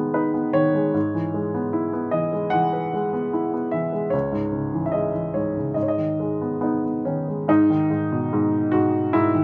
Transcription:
Already playing: D#2 D#3 G#3 B3 D#4
0.14 D#4 B4
0.34 B3
0.53 D#3 C#5
0.74 G#3
0.94 G#2
1.14 E3
1.34 G#3
1.54 B3
1.73 E4
1.93 B3
2.11 E3 D#5
2.33 G#3
2.50 E3 F#5
2.73 B4
2.94 G#3
3.13 B3
3.33 E4
3.54 B3
3.71 E3 E5
3.93 G#3
4.10 C#2 C#5
4.32 G#2
4.53 C#3
4.74 E3
4.86 E5
4.92 G#3 D#5
5.14 E3
5.34 G#2 C#5
5.57 C#3
5.74 G#2 D#5
5.82 C#5
5.88 D#5
5.98 D#3
6.20 G#3
6.41 B3
6.61 B3 D#4
6.85 B3
7.05 D#3 C#4
7.28 G#3
7.48 G#2 D#4
7.70 D#3
7.91 G#2
8.12 B2
8.33 G#2
8.72 G#2 F#4
9.13 G#2 E4
9.35 D#3

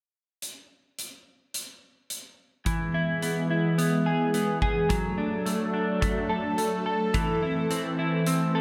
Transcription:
0.42 closed hi-hat
0.98 closed hi-hat
1.54 closed hi-hat
2.10 closed hi-hat
2.66 E3 G#3 B3 G#4, kick, closed hi-hat
2.94 E4
3.22 B3, closed hi-hat
3.50 E4
3.78 B3, closed hi-hat
4.06 G#4
4.34 B3, closed hi-hat
4.62 G#4, kick
4.89 F#3 A3 D4 A4, kick, closed hi-hat
5.18 D4
5.46 A3, closed hi-hat
5.74 D4
6.01 A3, kick, closed hi-hat
6.29 A4
6.58 A3, closed hi-hat
6.86 A4
7.14 E3 A3 C4, kick, closed hi-hat
7.42 E4
7.70 C4, closed hi-hat
7.99 E4
8.26 C4, closed hi-hat
8.55 A4

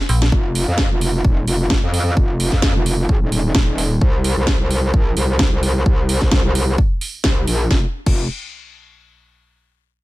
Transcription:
0.09 A#1, open hi-hat
0.22 snare
0.32 F1, kick
0.55 open hi-hat
0.68 F2
0.78 kick, snare
0.91 F1
1.01 open hi-hat
1.25 D#1, kick
1.48 F1, open hi-hat
1.70 kick, snare
1.83 F2
1.94 open hi-hat
2.17 F1, kick
2.40 open hi-hat
2.52 F2, kick, snare
2.62 kick, snare
2.76 F1
2.86 open hi-hat
3.09 G#1, kick
3.22 D#1
3.32 open hi-hat
3.55 D#1, kick, snare
3.78 open hi-hat
4.01 C2, kick
4.24 open hi-hat
4.37 C2
4.47 kick, snare
4.60 C2
4.71 open hi-hat
4.94 A#1, kick
5.17 C2, open hi-hat
5.39 kick, snare
5.53 C2
5.63 open hi-hat
5.86 C2, kick
6.09 open hi-hat
6.21 C2, kick, snare
6.31 kick, snare
6.45 C2
6.55 open hi-hat
6.78 kick
7.01 open hi-hat
7.24 C2, kick, snare
7.47 A#1, open hi-hat
7.71 F1, kick, snare
8.06 F1, kick, crash

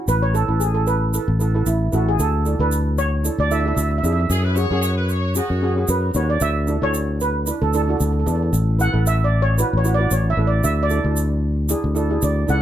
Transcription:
0.08 A1 B4, shaker
0.22 C#5
0.34 E4 A4 B4, shaker
0.48 A1 E4 A4 B4
0.60 G#4, shaker
0.74 A4
0.87 B4, shaker
1.14 E4 A4 B4, shaker
1.28 A1
1.40 E4 A4 B4, shaker
1.54 E4 A4 B4
1.66 A1 E4, shaker
1.92 A1 E4 F#4 A4 B4, shaker
2.09 G#4
2.19 D2 A4, shaker
2.45 D4 E4 A4, shaker
2.59 D2 D4 E4 A4 B4
2.72 shaker
2.98 C#5, shaker
3.23 D4 E4 A4, shaker
3.38 D2 D5
3.50 D4 E4 A4 E5, shaker
3.60 E5
3.65 D4 E4 A4 E5
3.75 D2 E5, shaker
3.83 E5
3.91 E5
3.98 E5
4.03 F2 D4 E4 G#4 E5, shaker
4.13 E5
4.20 E5
4.30 F#2 G#4, shaker
4.43 B4
4.56 C#4 F#4 G#4 C#5, shaker
4.70 F#2 C#4 F#4 G#4
4.82 C#5, shaker
4.97 B4
5.09 C#5, shaker
5.35 C#4 F#4 G#4, shaker
5.50 F#2
5.62 C#4 F#4 G#4
5.76 C#4 F#4 G#4
5.88 F#2 B4, shaker
6.14 D#2 C#4 F#4 B4 C#5, shaker
6.30 D5
6.41 D2 E5, shaker
6.67 D4 E4 A4, shaker
6.81 D2 D4 E4 A4 C#5
6.94 shaker
7.20 B4, shaker
7.46 D4 E4 B4, shaker
7.62 D2 A4
7.73 D4 E4 A4, shaker
7.82 A4
7.88 D4 E4 F#4 A4
7.97 D2 A4, shaker
8.04 A4
8.12 A4
8.19 A4
8.26 E2 D4 E4 A4, shaker
8.35 A4
8.42 A4
8.53 A1, shaker
8.79 E4 A4 B4 F#5, shaker
8.93 A1 E4 A4 B4
9.06 E5, shaker
9.24 D5
9.42 C#5
9.58 E4 F#4 B4, shaker
9.73 A1
9.77 C#5
9.84 E4 F#4 B4, shaker
9.94 D5
9.98 E4 F#4 B4
10.11 A1 C#5, shaker
10.30 E5
10.37 A1 E4 A4 B4
10.47 D5
10.64 D2 E5, shaker
10.83 D5
10.90 D4 E4 A4, shaker
11.04 D2 D4 E4 A4
11.17 shaker
11.69 D4 E4 G#4, shaker
11.84 D2
11.95 D4 E4 A4, shaker
12.09 D4 E4 G#4
12.22 D2 D5, shaker
12.47 C#2 D4 E4 A4 F#5, shaker

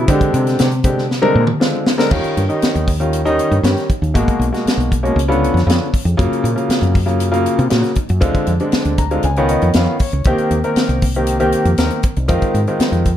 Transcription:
0.08 D3 G#3 C4 G4, kick, closed hi-hat
0.21 kick, closed hi-hat
0.34 C3, closed hi-hat
0.47 snare, closed hi-hat
0.59 C3, snare, closed hi-hat
0.71 closed hi-hat
0.84 D3 G#3 C4 G4, kick, closed hi-hat
0.98 snare
1.09 C4 G#4, snare
1.22 D3 G#3 C4 A#4, high tom
1.35 A#2
1.47 C4 G4, mid tom
1.60 D3 G#3 C4 F4, snare
1.86 snare
1.98 D3 G#3 C4 A#4, snare
2.11 D#2 D#3 G3 C#4 F4, kick, crash
2.24 muted fretless electric bass stroke, closed hi-hat
2.37 G2, closed hi-hat
2.49 D#3 G3 C#4 D#4, closed hi-hat
2.62 muted fretless electric bass stroke, snare, closed hi-hat
2.75 D#2, closed hi-hat
2.87 kick, open hi-hat
3.00 D#3 G3 C#4 F4, closed hi-hat
3.13 closed hi-hat
3.25 D#3 G3 C#4 D#4, closed hi-hat
3.39 closed hi-hat
3.51 G2, closed hi-hat
3.63 G2 D#3 G3 C#4 G4, snare, closed hi-hat
3.77 snare, closed hi-hat
3.89 C#4 D#4, muted fretless electric bass stroke, kick, closed hi-hat
4.02 D#2 C#4 F4, closed hi-hat
4.14 G#1 B2 G#3 A#3 F#4, kick, closed hi-hat
4.28 kick, closed hi-hat
4.39 B1, closed hi-hat
4.52 B2 G#3 A#3 F#4, snare, closed hi-hat
4.66 muted fretless electric bass stroke, snare, closed hi-hat
4.77 B1, closed hi-hat
4.92 kick, closed hi-hat
5.03 B2 G#3 A#3 C#4, closed hi-hat
5.16 C#2, closed hi-hat
5.28 D3 B3 C#4 F4, closed hi-hat
5.44 closed hi-hat
5.54 F2, closed hi-hat
5.58 snare
5.66 F2 D3 B3 C#4 F4, closed hi-hat
5.71 snare
5.92 C#4 F4, muted fretless electric bass stroke, kick, open hi-hat
6.05 F2 C#4 G#4, closed hi-hat
6.17 F#2 C#3 F#3 A#3 F4, kick, closed hi-hat
6.31 muted fretless electric bass stroke, closed hi-hat
6.44 A#2, closed hi-hat
6.56 C#3 F#3 A#3 F4, closed hi-hat
6.69 muted fretless electric bass stroke, snare, closed hi-hat
6.82 F#2, closed hi-hat
6.95 kick, open hi-hat
7.06 C#3 F#3 A#3 F4, closed hi-hat
7.20 closed hi-hat
7.32 C#3 F#3 A#3 F4, closed hi-hat
7.46 closed hi-hat
7.58 C3, closed hi-hat
7.70 A#2 C#3 F#3 A#3 F#4, snare, closed hi-hat
7.83 snare, closed hi-hat
7.95 A#3 D#4, muted fretless electric bass stroke, kick, closed hi-hat
8.09 F#2 A#3 F4, closed hi-hat
8.21 D2 D3 G#3 C4 F4, kick, closed hi-hat
8.34 kick, closed hi-hat
8.47 F2, closed hi-hat
8.60 D3 G#3 C4 D4, closed hi-hat
8.72 muted fretless electric bass stroke, snare, closed hi-hat
8.85 D2, closed hi-hat
8.98 A#5, kick, closed hi-hat
9.11 D3 G#3 C4 F4, closed hi-hat
9.23 C#2 G#5, closed hi-hat
9.36 D#3 B3 C#4 F4, closed hi-hat
9.49 D#5, closed hi-hat
9.62 F2, closed hi-hat
9.73 F2 D#3 B3 C#4 F4 F5, snare, closed hi-hat
9.99 C#4 F4 C#5, muted fretless electric bass stroke, kick, open hi-hat
10.12 C#2 C#4 F4, closed hi-hat
10.24 C2 D#3 A#3 C4 G4, kick, closed hi-hat
10.38 muted fretless electric bass stroke, closed hi-hat
10.51 D#2, closed hi-hat
10.64 D#3 A#3 C4 A#4, closed hi-hat
10.76 muted fretless electric bass stroke, snare, closed hi-hat
10.89 C2, closed hi-hat
11.02 kick, open hi-hat
11.14 D#3 A#3 C4 G4, closed hi-hat
11.27 closed hi-hat
11.40 D#3 A#3 C4 G4, closed hi-hat
11.52 closed hi-hat
11.65 F2, closed hi-hat
11.78 D#2 D#3 A#3 C4 A#4, snare, closed hi-hat
11.90 closed hi-hat
12.03 C4 A#4, muted fretless electric bass stroke, kick, closed hi-hat
12.16 C2 C4 D#4, closed hi-hat
12.28 F2 D#3 G#3 C4 F4, kick, closed hi-hat
12.42 muted fretless electric bass stroke, kick, closed hi-hat
12.54 G#2, closed hi-hat
12.67 D#3 G#3 C4 F4, closed hi-hat
12.79 muted fretless electric bass stroke, snare, closed hi-hat
12.92 F2, closed hi-hat
13.05 kick, closed hi-hat

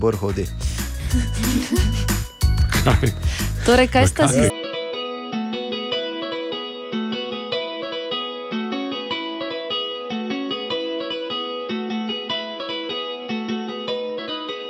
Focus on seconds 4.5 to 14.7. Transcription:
Already playing: E4 B4
4.64 E4 C#5
4.73 E4 B4
4.93 B3 G#4
5.33 A3 F#4
5.53 B3 F#4
5.72 B3 G#4
5.92 E4 B4
6.22 E4 C#5
6.32 E4 B4
6.52 B3 G#4
6.93 A3 F#4
7.12 B3 F#4
7.32 B3 G#4
7.52 E4 B4
7.82 E4 C#5
7.92 E4 B4
8.11 B3 G#4
8.52 A3 F#4
8.72 C#4 F#4
8.92 B3 G#4
9.11 E4 B4
9.41 E4 C#5
9.51 E4 B4
9.70 B3 G#4
10.10 A3 F#4
10.30 C#4 F#4
10.51 B3 G#4
10.70 E4 B4
11.00 E4 C#5
11.10 E4 B4
11.30 B3 G#4
11.69 A3 F#4
11.90 A3 F#4
12.09 B3 G#4
12.30 E4 B4
12.60 E4 C#5
12.69 E4 B4
12.89 B3 G#4
13.29 A3 F#4
13.49 A3 F#4
13.69 B3 G#4
13.88 D#4 B4
14.18 E4 C#5
14.28 D#4 B4
14.49 B3 G#4

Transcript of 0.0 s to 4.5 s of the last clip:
bor hodi. Torej, kaj sta si Zakaj?